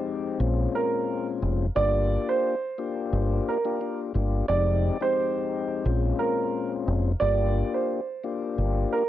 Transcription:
Already playing: F2 G#3 C4 D#4 G4 C5
0.40 A#1 A#2 G#3 C4 C#4 F4
0.75 A#4
1.42 F1
1.75 G1 A#3 D4 F4 G4 D5
2.29 C5
2.78 A#3 D4 F4 G4
3.13 G1
3.48 A#4
3.65 A#3 D4 F4 G4
3.81 A#3 D4 F4 G4
4.14 G1 A#3 D4 F4 G4
4.48 F1 F2 G#3 C4 D#4 G4 D5
5.00 F2 G#3 C4 D#4 G4 C5
5.85 A#1 A#2 G#3 C4 C#4 F4
6.19 A#4
6.88 F1
7.20 G1 A#3 D4 F4 G4 D5
7.74 C5
8.24 A#3 D4 F4 G4
8.58 G1
8.92 A#4

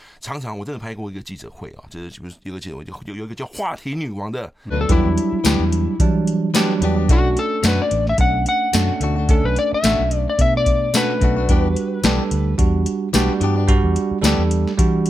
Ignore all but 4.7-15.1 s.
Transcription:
Already playing: D2 D3 A3 B3
4.76 F#3 A3 D4
4.81 A4
4.89 E2 E3 F#3 G3 B3 D4 E4 G4, kick, closed hi-hat
5.05 E2
5.18 closed hi-hat
5.32 muted fingered electric bass stroke
5.44 D2 E3 F#3 G3 B3 D4 G4, snare, closed hi-hat, tambourine
5.59 E2
5.72 closed hi-hat
5.99 E3 F#3 G3 D4, kick, closed hi-hat
6.27 closed hi-hat
6.54 E3 F#3 G3 B3 D4 G4, snare, closed hi-hat, tambourine
6.81 E2 E3 B3 D4 G4, closed hi-hat
6.96 B3 D4 G4
7.09 B1 B2 A3 C#4 D4 F#4, kick, closed hi-hat
7.37 A4, closed hi-hat
7.63 F#2 B2 A3 C#4 D4 F#4, snare, closed hi-hat, tambourine
7.68 B4
7.82 D5
7.91 A1, closed hi-hat
8.07 E5, snare
8.18 B1 A3 C#4 D4 F#5, kick, closed hi-hat
8.46 F#5, closed hi-hat
8.73 F#2 B2 A3 C#4 D4 F#4, snare, closed hi-hat, tambourine
9.00 D2 B2 A3 D4 F#4, closed hi-hat
9.16 A3 D4 F#4
9.29 A3 C#4 D4 A4, kick, closed hi-hat
9.44 B1 B4
9.56 D5, closed hi-hat
9.73 E5, muted fingered electric bass stroke
9.83 A1 B2 A3 C#4 D4 F#4, snare, closed hi-hat, tambourine
9.99 B1
10.11 closed hi-hat
10.16 D5
10.30 D5
10.38 B2 A3 B3 D4 E5, kick, closed hi-hat
10.57 D5
10.66 kick, closed hi-hat
10.94 B2 A3 C#4 D4 F#4 B4, snare, closed hi-hat, tambourine
11.21 B1 B2 A3 D4 F#4, kick, closed hi-hat
11.36 A3 D4 F#4
11.49 E2 E3 G3 B3 D4 F#4 G4, kick, closed hi-hat
11.76 closed hi-hat
12.04 B1 E3 G3 B3 D4 G4 A4, snare, closed hi-hat, tambourine
12.31 D2, closed hi-hat
12.58 E2 G3 D4 F#4, kick, closed hi-hat
12.86 closed hi-hat
13.13 B1 E3 G3 B3 D4 F#4 G4, snare, closed hi-hat, tambourine
13.41 G2 E3 B3 D4 G4, closed hi-hat
13.56 B3 D4 G4
13.68 G3 D4 F#4, kick, closed hi-hat
13.84 E2
13.96 closed hi-hat
14.11 muted fingered electric bass stroke
14.21 D2 E3 G3 B3 D4 A4, snare, closed hi-hat, tambourine
14.26 G4
14.38 E2
14.51 closed hi-hat
14.67 snare
14.77 E3 G3 D4 F#4, kick, closed hi-hat
15.06 closed hi-hat

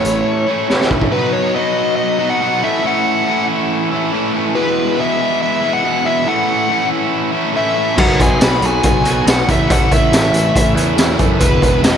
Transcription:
Already playing: A2 E3 A3 C#4 E4 C#5
0.05 A1, closed hi-hat
0.47 E3 A3 C#4 E4
0.51 A2
0.67 A2 E3 A3 C#4, snare
0.72 E4
0.81 snare
0.91 kick
1.01 kick
1.11 B2 F#3 B3 D#4 B4
1.15 F#4
1.33 C#5
1.54 F#3 B3 D#4 F#4 D#5
1.96 D#5
2.19 B3 D#4 F#4
2.30 F#5
2.40 B2 F#3 B3 D#4 F#4
2.61 A2 E3 A3 C#4 E4 E5
2.83 A2 E3 A3 C#4 E4
2.87 F#5
3.25 E3 A3 C#4
3.30 E4
3.91 A3 C#4 E4
4.12 A2 E3 A3 C#4 E4
4.34 A3 C#4 E4
4.54 E2 B2 E3 G#3 B3 E4 B4
4.97 E3 G#3 B3 E4 E5
5.43 E5
5.61 G#3 B3 E4
5.65 E3
5.73 F#5
5.84 E2 B2 E3 G#3 B3 E4
6.05 E3 G#3 B3 E4 E5
6.26 A2 E3 A3 C#4 F#5
6.30 E4
6.69 E3 A3 C#4 E4
7.33 A3 C#4 E4
7.53 A2 E3 A3 C#4 E4 E5
7.75 A3 C#4 E4
7.96 B1 B2 F#3 B3 D#4 F#5, kick, crash
8.01 F#4
8.19 B1 G#5, kick, closed hi-hat
8.39 B1 F#3 B3 D#4 F#4, snare, closed hi-hat, tambourine
8.44 B5
8.62 B1, closed hi-hat
8.66 G#5
8.83 B1, kick, closed hi-hat
9.04 B1 D#4 F#4, closed hi-hat
9.08 B3
9.25 B1 B2 F#3 B3 D#4 F#4, snare, closed hi-hat, tambourine
9.30 F#5
9.47 A1 A2 E3 A3 C#4 E4 E5, kick, closed hi-hat
9.68 A1 A2 E3 A3 C#4 E4 F#5, kick, closed hi-hat
9.91 A1 E5, kick, closed hi-hat
10.12 A1 E3 A3 C#4, snare, closed hi-hat, tambourine
10.16 E4
10.33 A1, closed hi-hat
10.55 A1, kick, closed hi-hat
10.75 E2 C#4 E4, closed hi-hat
10.79 A3
10.97 E2 A2 E3 A3 C#4, snare, closed hi-hat, tambourine
11.01 E4
11.18 F#2 A3 C#4 E4, kick, closed hi-hat
11.39 E1 E2 B2 E3 G#3 B3 E4 B4, kick, closed hi-hat
11.62 E1, kick, closed hi-hat
11.82 E1 E3 G#3 B3 D#5, snare, closed hi-hat, tambourine
11.86 E4

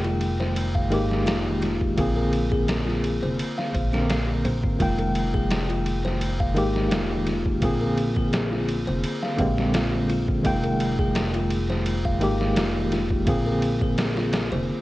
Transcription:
Already playing: F1 D#3 G#3 A#3 G5
0.04 F4, ride
0.21 ride
0.40 C5, snare
0.56 ride
0.75 F5, kick
0.90 G#1 D#3 G#3 A#3 G4, ride
1.11 snare
1.26 F1 F4, snare, ride
1.62 F4, snare, ride
1.81 kick
1.97 A#1 D3 A#3 C4 F4 G#4, kick, ride
2.16 A#4
2.33 ride
2.52 G#4, kick
2.68 snare, ride
2.87 F4, snare
3.04 ride
3.23 F1 C5
3.39 ride
3.58 F5, snare
3.74 A#1 C5, kick, ride
3.92 D3 A#3 C4 D4 A#4, snare
4.10 C4, snare, ride
4.45 A#1 C5, ride
4.64 G#1, kick
4.79 F1 D#3 G#3 A#3 F4 G5, kick, ride
4.99 A#4, ride
5.15 ride
5.34 G#4, kick
5.51 snare, ride
5.69 F4, ride
5.86 ride
6.05 C5, snare
6.21 ride
6.40 F5, kick
6.55 G#1 D#3 G#3 A#3 G4, ride
6.76 snare
6.92 F1 F4, snare, ride
7.27 F4, snare, ride
7.46 kick
7.61 A#1 D3 A#3 C4 F4 G#4, kick, ride
7.81 A#4
7.98 ride
8.16 G#4, kick
8.33 snare, ride
8.52 F4, snare
8.68 ride
8.87 F1 C5
9.04 ride
9.23 F5, snare
9.37 A#1 D3 G#3 A#3 C4 G4, kick, ride
9.58 snare
9.74 F4, snare, ride
10.09 F4, ride
10.28 kick
10.43 F1 D#3 G#3 A#3 F4 G5, kick, ride
10.64 A#4, ride
10.80 ride
10.99 G#4, kick
11.15 snare, ride
11.34 F4, ride
11.50 ride
11.70 C5, snare
11.86 ride
12.05 F5, kick
12.20 G#1 D#3 G#3 A#3 G4, ride
12.41 snare
12.56 F1 F4, snare, ride
12.92 F4, snare, ride
13.11 kick
13.26 A#1 D3 A#3 C4 F4 G#4, kick, ride
13.46 A#4
13.62 ride
13.81 G#4, kick
13.98 snare, ride
14.17 F4, snare
14.33 snare, ride
14.52 F1 C5

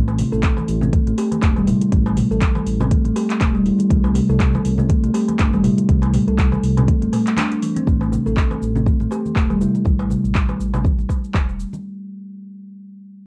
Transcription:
Already playing: A1
0.08 darbuka ka, cabasa
0.18 open hi-hat, muted conga, darbuka dum, cabasa
0.32 A1 A4, cabasa
0.43 kick, clap, closed hi-hat, cabasa
0.57 darbuka ka, muted conga, high conga, cabasa
0.68 A1, open hi-hat, cabasa
0.81 C4, low conga, cabasa
0.93 A3, kick, closed hi-hat, high conga, cabasa
1.07 A1 A3, closed hi-hat, muted conga, cabasa
1.18 G4, open hi-hat, darbuka ka, cabasa
1.31 closed hi-hat, darbuka tek, high conga, cabasa
1.42 E1, kick, clap, closed hi-hat, darbuka tek, cabasa
1.56 G3, darbuka ka, high conga, cabasa
1.67 E4, mid tom, open hi-hat, darbuka dum, cabasa
1.81 closed hi-hat, muted conga, cabasa
1.92 A1 A3, kick, closed hi-hat, high conga, cabasa
2.06 darbuka ka, darbuka tek, cabasa
2.17 mid tom, open hi-hat, muted conga, darbuka dum, cabasa
2.31 A1 A4, cabasa
2.42 kick, clap, closed hi-hat, cabasa
2.55 darbuka ka, muted conga, high conga, cabasa
2.67 A1, open hi-hat, cabasa
2.80 C4, darbuka tek, low conga, cabasa
2.91 A3, kick, closed hi-hat, high conga, cabasa
3.05 A1 A3, closed hi-hat, muted conga, cabasa
3.16 G4, open hi-hat, darbuka ka, cabasa
3.30 clap, closed hi-hat, cabasa
3.41 E1, kick, clap, closed hi-hat, muted conga, darbuka tek, high conga, cabasa
3.55 G3, cabasa
3.66 E4, open hi-hat, cabasa
3.79 closed hi-hat, muted conga, cabasa
3.90 C2 A3, kick, closed hi-hat, high conga, cabasa
4.04 darbuka ka, cabasa
4.14 open hi-hat, muted conga, darbuka dum, cabasa
4.29 C2 A4, cabasa
4.40 kick, clap, closed hi-hat, cabasa
4.53 muted conga, darbuka ka, high conga, cabasa
4.65 C2, open hi-hat, cabasa
4.78 C4, low conga, cabasa
4.89 A3, kick, closed hi-hat, high conga, cabasa
5.04 C2 A3, closed hi-hat, muted conga, cabasa
5.14 G4, open hi-hat, darbuka ka, cabasa
5.28 closed hi-hat, darbuka tek, high conga, cabasa
5.39 G1, kick, clap, closed hi-hat, muted conga, darbuka tek, cabasa
5.53 G3, darbuka ka, high conga, cabasa
5.63 E4, mid tom, open hi-hat, darbuka dum, cabasa
5.78 closed hi-hat, muted conga, cabasa
5.89 C2 A3, kick, closed hi-hat, high conga, cabasa
6.02 closed hi-hat, darbuka ka, darbuka tek, cabasa
6.14 mid tom, open hi-hat, muted conga, darbuka dum, cabasa
6.28 C2 A4, closed hi-hat, cabasa
6.38 kick, clap, closed hi-hat, cabasa
6.52 darbuka ka, muted conga, high conga, cabasa
6.63 C2, open hi-hat, cabasa
6.77 C4, closed hi-hat, mid tom, darbuka tek, low conga, cabasa
6.88 A3, kick, closed hi-hat, high conga, cabasa
7.02 G1 A3, closed hi-hat, muted conga, cabasa
7.13 A3, mid tom, open hi-hat, darbuka ka, darbuka tek, cabasa
7.27 clap, closed hi-hat, cabasa
7.37 D4, clap, closed hi-hat, muted conga, high conga, darbuka tek, cabasa
7.52 D4, closed hi-hat, cabasa
7.62 E3, open hi-hat, cabasa
7.76 C4, closed hi-hat, muted conga, cabasa
7.87 A1 A3, kick, high conga, cabasa
8.01 darbuka ka, cabasa
8.12 muted conga, darbuka dum, cabasa
8.26 A1 A4, cabasa
8.37 kick, clap, cabasa
8.51 muted conga, darbuka ka, high conga, cabasa
8.62 A1, cabasa
8.76 C4, low conga, cabasa
8.86 A3, kick, high conga, cabasa
9.00 A1 A3, muted conga, cabasa
9.11 G4, darbuka ka, darbuka tek, cabasa
9.26 high conga, cabasa
9.36 E1, kick, clap, darbuka tek, cabasa
9.50 G3, darbuka ka, high conga, cabasa
9.61 E4, darbuka dum, cabasa
9.75 muted conga, cabasa
9.85 A1, kick, high conga, cabasa
9.99 darbuka ka, darbuka tek, cabasa
10.10 muted conga, darbuka dum, cabasa
10.24 A1, cabasa
10.35 kick, clap, cabasa
10.48 muted conga, darbuka ka, high conga, cabasa
10.60 A1, cabasa
10.74 darbuka tek, low conga, cabasa
10.84 kick, high conga, cabasa
10.99 A1, muted conga, cabasa
11.09 kick, darbuka ka, cabasa
11.24 cabasa
11.34 E1, kick, clap, muted conga, darbuka tek, high conga, cabasa
11.49 cabasa
11.60 cabasa
11.73 muted conga, cabasa

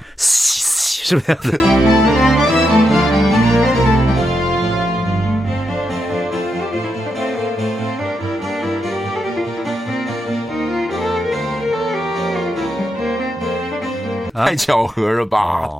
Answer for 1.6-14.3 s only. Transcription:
1.60 G3 C4 E4 G4
1.64 C2 C3 E4 G4 G5
1.84 A3 A4 A5
2.05 D2 D3 A#3 D4 A#4 A#5
2.15 C4 C5 C6
2.38 D4 D5 D6
2.48 E2 E3 C4 E4 E5 E6
2.70 A3 A4 A5
2.87 D2 D3 A3 D4 F5
2.91 D3 F3 D4 F4
3.10 G3 G4 G5
3.30 A#1 A#2 A3 A#3 D4 F4 A5
3.34 A#2 A4
3.43 A#3 A#4 A#5
3.63 C4 C5 C6
3.73 C2 C3 A#3 C4 E4 A#4 A#5
3.84 A3 A4 A5
4.07 G3 G4 G5
4.14 F1 F2 F3 A3 C4 F4 F5
4.19 F2
4.61 A1 A2
5.04 G1 G2
5.25 A3
5.46 F2 C4 C5 F5 A5
5.67 F2 D4 C5 F5 A5
5.89 F2 A3 C4 F4 C5 F5 A5
6.09 F2 D4 C5 F5 A5
6.31 F2 A3 C4 E4 F4 C5 F5 A5
6.41 F4
6.52 F2 C5 F5 A5
6.62 G4
6.72 A2 F4 C5 F5 A5
6.83 E4
6.93 A2 C5 F5 A5
7.06 D4
7.14 A2 A3 C4 F4 C5 F5 A5
7.35 A2 A#3 C5 F5 A5
7.57 A2 A3 C4 F4 C5 F5 A5
7.78 A2 C4 C5 F5 A5
7.98 G2 D4 A#4 D5 G5
8.20 G2 E4 A#4 D5 G5
8.40 G2 A#3 D4 A#4 D5 G5
8.61 G2 E4 A#4 D5 G5
8.82 G2 A#3 D4 F4 A#4 D5 G5
8.93 G4
9.02 G2 A#4 D5 G5
9.16 A4
9.23 A#2 G4 A#4 D5 G5
9.36 F4
9.44 A#2 A#4 D5 G5
9.57 E4
9.65 A#2 A#3 D4 A#4 D5 G5
9.86 A#2 C4 A#4 D5 G5
10.06 A#2 A#3 D4 A#4 D5 G5
10.27 A#2 A#4 D5 G5
10.48 D#2 D#4 A#4 C5 G5
10.71 F4
10.90 F2 A#3 C4 G4 A#4 C5 G5
11.01 A4
11.23 A#4
11.31 D2 A#3 C4 A#4 C5 G5
11.63 A#4
11.72 E2 A4 A#4 C#5 G5
11.94 G4
12.15 F2 A#3 C#4
12.36 F4
12.56 C#2 A#3 C#4 E4 A#4 C#5 G5
12.78 G3
12.98 D#2 A#3 C5 G5
13.19 C4
13.39 F2 A#3 C4 C5 G5
13.61 C4
13.72 D4
13.81 G2 C4 C5 G5
14.04 A#3
14.23 F2 A3 C5 F5

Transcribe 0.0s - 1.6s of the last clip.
是不是？